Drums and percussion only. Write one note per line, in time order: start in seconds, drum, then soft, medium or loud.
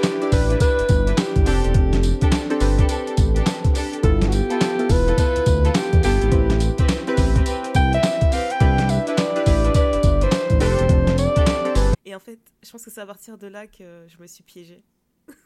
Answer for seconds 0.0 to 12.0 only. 0.03 snare loud
0.03 clap medium
0.03 closed hi-hat medium
0.03 tambourine medium
0.22 closed hi-hat soft
0.32 kick medium
0.32 open hi-hat medium
0.32 tambourine medium
0.50 closed hi-hat medium
0.60 kick loud
0.60 closed hi-hat loud
0.60 tambourine medium
0.79 closed hi-hat medium
0.89 kick loud
0.89 closed hi-hat medium
0.89 tambourine medium
1.07 closed hi-hat medium
1.18 snare loud
1.18 clap loud
1.18 closed hi-hat medium
1.18 tambourine medium
1.36 kick loud
1.36 closed hi-hat medium
1.46 open hi-hat medium
1.46 tambourine medium
1.64 closed hi-hat medium
1.74 kick loud
1.74 closed hi-hat medium
1.93 snare medium
1.93 closed hi-hat soft
2.03 closed hi-hat medium
2.03 tambourine medium
2.21 kick medium
2.21 closed hi-hat medium
2.32 snare loud
2.32 clap medium
2.32 closed hi-hat medium
2.32 tambourine loud
2.50 closed hi-hat soft
2.60 open hi-hat medium
2.60 tambourine medium
2.78 kick medium
2.78 closed hi-hat medium
2.89 closed hi-hat loud
2.89 tambourine medium
3.07 closed hi-hat medium
3.17 kick loud
3.17 closed hi-hat medium
3.17 tambourine medium
3.36 closed hi-hat medium
3.46 snare loud
3.46 clap loud
3.46 closed hi-hat medium
3.46 tambourine loud
3.64 kick loud
3.64 closed hi-hat medium
3.75 open hi-hat medium
3.75 tambourine medium
3.93 closed hi-hat medium
4.03 kick loud
4.03 closed hi-hat medium
4.22 snare medium
4.22 closed hi-hat soft
4.32 closed hi-hat medium
4.32 tambourine medium
4.50 closed hi-hat medium
4.61 snare loud
4.61 clap medium
4.61 closed hi-hat medium
4.61 tambourine medium
4.79 closed hi-hat soft
4.89 kick medium
4.89 open hi-hat medium
4.89 tambourine medium
5.08 closed hi-hat medium
5.18 kick loud
5.18 closed hi-hat loud
5.18 tambourine medium
5.36 closed hi-hat medium
5.46 kick loud
5.46 closed hi-hat medium
5.46 tambourine medium
5.65 closed hi-hat medium
5.75 snare loud
5.75 clap medium
5.75 closed hi-hat medium
5.75 tambourine loud
5.93 kick medium
5.93 closed hi-hat medium
6.03 open hi-hat medium
6.03 tambourine medium
6.22 closed hi-hat medium
6.32 kick loud
6.32 closed hi-hat medium
6.50 snare medium
6.50 closed hi-hat soft
6.60 closed hi-hat medium
6.60 tambourine medium
6.78 kick medium
6.78 closed hi-hat medium
6.89 snare loud
6.89 clap medium
6.89 closed hi-hat medium
6.89 tambourine medium
7.07 closed hi-hat soft
7.17 kick medium
7.17 open hi-hat medium
7.17 tambourine medium
7.36 kick loud
7.36 closed hi-hat medium
7.46 closed hi-hat loud
7.46 tambourine medium
7.64 closed hi-hat medium
7.74 kick loud
7.74 closed hi-hat medium
7.74 tambourine medium
7.93 closed hi-hat medium
8.03 snare loud
8.03 clap medium
8.03 closed hi-hat medium
8.03 tambourine loud
8.21 kick loud
8.21 closed hi-hat medium
8.32 open hi-hat medium
8.32 tambourine medium
8.50 closed hi-hat medium
8.60 kick loud
8.60 closed hi-hat medium
8.78 snare medium
8.78 closed hi-hat soft
8.89 closed hi-hat medium
8.89 tambourine medium
9.07 closed hi-hat medium
9.18 snare loud
9.18 clap medium
9.18 closed hi-hat medium
9.18 tambourine medium
9.36 closed hi-hat soft
9.46 kick medium
9.46 open hi-hat medium
9.46 tambourine medium
9.64 closed hi-hat medium
9.74 kick loud
9.74 closed hi-hat loud
9.74 tambourine medium
9.93 closed hi-hat medium
10.03 kick loud
10.03 closed hi-hat medium
10.03 tambourine medium
10.21 closed hi-hat medium
10.32 snare loud
10.32 clap medium
10.32 closed hi-hat medium
10.32 tambourine loud
10.50 kick medium
10.50 closed hi-hat soft
10.60 open hi-hat medium
10.60 tambourine medium
10.79 closed hi-hat medium
10.89 kick loud
10.89 closed hi-hat medium
11.07 snare medium
11.07 closed hi-hat medium
11.18 closed hi-hat medium
11.18 tambourine medium
11.36 kick medium
11.36 closed hi-hat medium
11.46 snare loud
11.46 clap medium
11.46 closed hi-hat medium
11.46 tambourine loud
11.65 closed hi-hat soft
11.75 open hi-hat medium
11.75 tambourine medium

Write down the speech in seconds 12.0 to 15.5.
Et en fait, je pense que c'est à partir de là que je me suis piégée.